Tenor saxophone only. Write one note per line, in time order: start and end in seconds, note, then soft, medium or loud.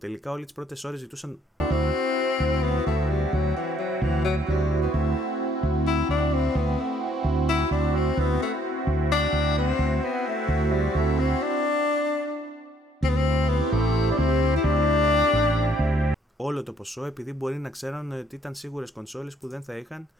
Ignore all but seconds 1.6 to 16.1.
1.60 1.73 D4 medium
1.71 2.65 C4 loud
2.63 2.86 B3 medium
2.87 3.12 A3 medium
3.10 3.35 G3 medium
3.33 3.56 F#3 medium
3.57 3.77 E3 medium
3.79 4.04 F#3 medium
4.02 4.24 E3 medium
4.25 4.35 F#3 medium
4.48 4.80 G3 medium
4.82 4.93 B3 medium
4.94 5.55 A3 medium
5.88 6.08 E4 medium
6.10 6.35 D4 medium
6.34 6.58 C4 medium
6.56 6.81 B3 medium
6.80 7.02 A3 medium
7.49 7.70 E4 medium
7.72 7.97 D4 medium
7.96 8.21 C4 medium
8.19 8.41 B3 medium
8.42 8.52 A3 medium
9.12 9.54 D4 loud
9.58 10.05 C4 loud
10.04 10.29 B3 medium
10.27 10.74 A3 medium
10.72 10.98 G3 medium
10.97 11.20 A3 medium
11.19 11.44 C4 medium
11.42 12.57 D4 medium
13.04 13.11 C4 medium
13.10 13.18 B3 medium
13.17 13.50 C4 medium
13.49 13.74 B3 medium
13.72 14.11 A3 medium
14.11 14.19 D4 medium
14.17 14.56 C4 medium
14.57 14.66 E4 medium
14.64 16.03 D4 loud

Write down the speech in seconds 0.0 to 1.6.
Τελικά, όλε τις πρώτες ώρες ζητούσαν